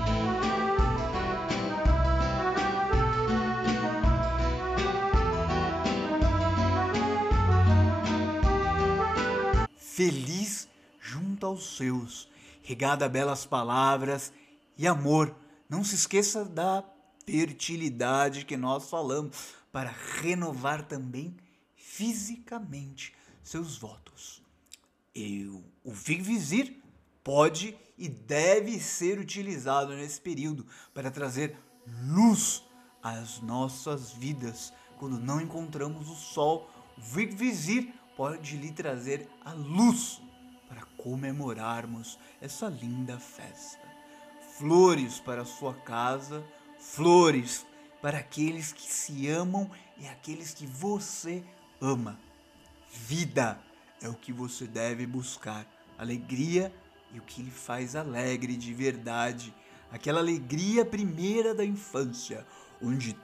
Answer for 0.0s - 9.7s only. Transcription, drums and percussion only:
0.06 ride
0.42 snare, ride
0.78 kick, ride
0.98 ride
1.15 ride
1.50 snare, ride
1.85 kick, ride
2.04 ride
2.22 ride
2.57 snare, ride
2.93 kick, ride
3.12 ride
3.30 ride
3.67 snare, ride
4.04 kick, ride
4.23 ride
4.41 ride
4.78 snare, ride
5.14 kick, ride
5.33 ride
5.50 ride
5.85 snare, ride
6.21 kick, ride
6.40 ride
6.58 ride
6.94 snare, ride
7.31 kick, ride
7.51 ride
7.69 ride
8.06 snare, ride
8.43 kick, ride
8.62 ride
8.80 ride
9.17 snare, ride
9.53 kick, ride

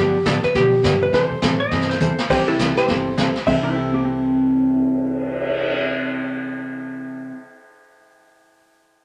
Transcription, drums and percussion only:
0.26 kick, snare, hi-hat pedal
0.43 snare
0.55 brush sweep, kick, snare
0.84 kick, snare, hi-hat pedal
1.13 brush sweep, kick, snare
1.42 kick, snare, hi-hat pedal
1.71 brush sweep, kick, snare
1.81 snare
1.91 snare
2.00 hi-hat pedal
2.18 snare
2.30 brush sweep, kick, snare, crash
2.59 kick, snare, hi-hat pedal
2.77 snare
2.88 brush sweep, kick, snare
3.17 kick, snare, hi-hat pedal
3.35 snare
3.47 kick, crash
3.65 cymbal swell

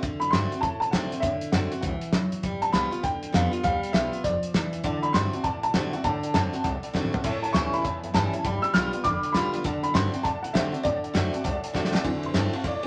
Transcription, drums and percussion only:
0.03 kick, closed hi-hat
0.22 closed hi-hat
0.33 snare, closed hi-hat
0.52 closed hi-hat
0.63 kick, closed hi-hat
0.82 closed hi-hat
0.93 kick, snare, closed hi-hat
1.12 closed hi-hat
1.23 kick, closed hi-hat
1.41 closed hi-hat
1.53 snare, closed hi-hat
1.72 closed hi-hat
1.83 kick, closed hi-hat
2.01 closed hi-hat
2.13 kick, snare, closed hi-hat
2.32 closed hi-hat
2.43 kick, closed hi-hat
2.62 closed hi-hat
2.74 snare, closed hi-hat
2.92 closed hi-hat
3.04 kick, snare, closed hi-hat
3.23 closed hi-hat
3.34 kick, snare, closed hi-hat
3.53 closed hi-hat
3.64 kick, closed hi-hat
3.83 closed hi-hat
3.94 snare, closed hi-hat
4.13 closed hi-hat
4.24 kick, snare, closed hi-hat
4.43 closed hi-hat
4.54 kick, snare, closed hi-hat
4.73 closed hi-hat
4.84 kick, closed hi-hat
5.03 closed hi-hat
5.14 snare, closed hi-hat
5.33 closed hi-hat
5.44 kick, closed hi-hat
5.63 closed hi-hat
5.74 kick, snare, closed hi-hat
5.93 closed hi-hat
6.04 kick, closed hi-hat
6.23 closed hi-hat
6.34 snare, closed hi-hat
6.54 closed hi-hat
6.64 kick, snare, closed hi-hat
6.83 closed hi-hat
6.95 kick, snare
7.05 mid tom
7.14 floor tom
7.24 kick, closed hi-hat, crash
7.44 closed hi-hat
7.54 snare, closed hi-hat
7.74 closed hi-hat
7.85 kick, closed hi-hat
8.04 closed hi-hat
8.15 kick, snare, closed hi-hat
8.33 closed hi-hat
8.45 kick, closed hi-hat
8.64 closed hi-hat
8.74 snare, closed hi-hat
8.93 closed hi-hat
9.04 kick, snare, closed hi-hat
9.23 closed hi-hat
9.35 kick, snare, closed hi-hat
9.54 closed hi-hat
9.64 kick, closed hi-hat
9.84 closed hi-hat
9.95 snare, closed hi-hat
10.14 closed hi-hat
10.25 kick, snare, closed hi-hat
10.44 closed hi-hat
10.55 kick, snare, closed hi-hat
10.74 closed hi-hat
10.85 kick, closed hi-hat
11.04 closed hi-hat
11.15 snare, closed hi-hat
11.34 closed hi-hat
11.45 kick, snare, closed hi-hat
11.64 closed hi-hat
11.75 kick, snare
11.85 snare
11.95 snare
12.05 kick, ride
12.23 ride
12.34 snare, ride
12.53 ride
12.64 kick, snare, ride
12.83 ride

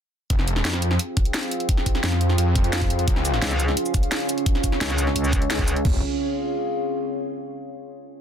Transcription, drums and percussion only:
0.30 kick, closed hi-hat
0.39 snare
0.47 closed hi-hat
0.56 snare
0.65 snare, closed hi-hat
0.73 snare
0.82 closed hi-hat
0.91 snare
0.99 closed hi-hat
1.17 kick, closed hi-hat
1.25 closed hi-hat
1.34 snare, closed hi-hat
1.43 closed hi-hat
1.51 closed hi-hat
1.60 closed hi-hat
1.69 kick, closed hi-hat
1.77 snare
1.86 kick, closed hi-hat
1.95 snare
2.04 snare, closed hi-hat
2.12 snare
2.21 closed hi-hat
2.30 snare
2.38 closed hi-hat
2.56 kick, closed hi-hat
2.64 closed hi-hat
2.73 snare, closed hi-hat
2.82 kick, closed hi-hat
2.90 closed hi-hat
2.99 closed hi-hat
3.08 kick, closed hi-hat
3.16 snare
3.25 closed hi-hat, shaker
3.34 snare
3.42 snare, closed hi-hat
3.51 snare, shaker
3.60 closed hi-hat, shaker
3.68 snare
3.77 closed hi-hat
3.86 shaker
3.94 kick, closed hi-hat, shaker
4.03 closed hi-hat
4.12 snare, closed hi-hat
4.20 closed hi-hat
4.29 closed hi-hat, shaker
4.38 closed hi-hat
4.46 kick, closed hi-hat
4.55 snare
4.64 kick, closed hi-hat, shaker
4.72 snare
4.81 snare, closed hi-hat
4.90 snare, shaker
4.98 closed hi-hat, shaker
5.07 snare
5.16 closed hi-hat
5.24 shaker
5.33 kick, closed hi-hat, shaker
5.42 closed hi-hat
5.50 snare, closed hi-hat
5.59 kick, closed hi-hat
5.68 closed hi-hat, shaker
5.76 closed hi-hat
5.85 kick, floor tom, crash

